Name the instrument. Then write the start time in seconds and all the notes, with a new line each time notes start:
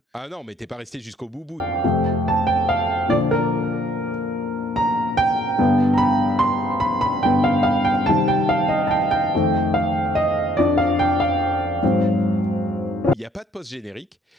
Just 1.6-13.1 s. upright piano
Already playing: F2 D3 F3 D5 F5 G5
1.84 F2 C3 A3
2.28 A5
2.47 G5
2.69 F5
3.08 A#2 D3 F3 D5
3.31 A#4
4.76 A#5
5.17 G5
5.58 G2 D3 B3
5.94 A#5 B5
6.39 C6
6.80 B5
7.01 B5
7.23 G2 D3 B3 G5
7.44 F5
7.63 F5
7.85 G5
8.06 C3 D#3 G3 A5
8.28 G5
8.49 F5
8.69 D#5
8.87 G5 A5
9.11 G5
9.35 F2 D#3 A3
9.74 F5
10.15 D#5
10.57 F2 F3 D4 D5
10.78 F5
10.99 G5
11.20 F5
11.83 G#2 F#3 C4
13.04 C#2 C#3 C#4 F4
13.09 G#4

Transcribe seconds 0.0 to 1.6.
Ah non, mais t'es pas resté jusqu'au bout bout.